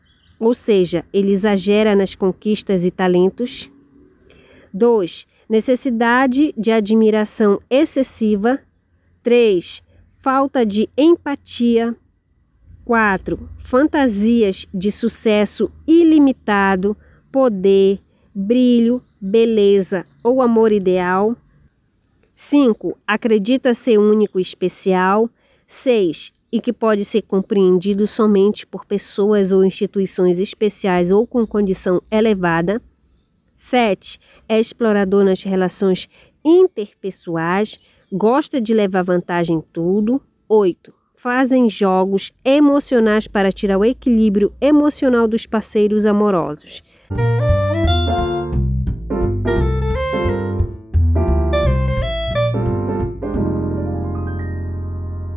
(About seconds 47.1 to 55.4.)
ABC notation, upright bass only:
X:1
M:3/4
L:1/8
Q:"Swing" 1/4=174
K:Gphr
V:1 name="Upright bass" clef=bass
B,,2 G,,2 =E,,2 | D,,2 C,,2 =A,,,2 | G,,,2 C,,2 D,,2 | G,,2 =A,,2 =E,,2 |
D,,2 C,,2 =A,,,2 | B,,,2 G,,,2 =A,,,2 | F,,,6- | F,,,6 |]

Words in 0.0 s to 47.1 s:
ou seja, ele exagera nas conquistas e talentos. 2. Necessidade de admiração excessiva. 3. Falta de empatia. 4. Fantasias de sucesso ilimitado, poder, brilho, beleza ou amor ideal. 5. Acredita ser único e especial. 6 e que pode ser compreendido somente por pessoas ou instituições especiais ou com condição elevada. 7. É explorador nas relações interpessoais, gosta de levar vantagem em tudo. 8. Fazem jogos emocionais para tirar o equilíbrio emocional dos parceiros amorosos.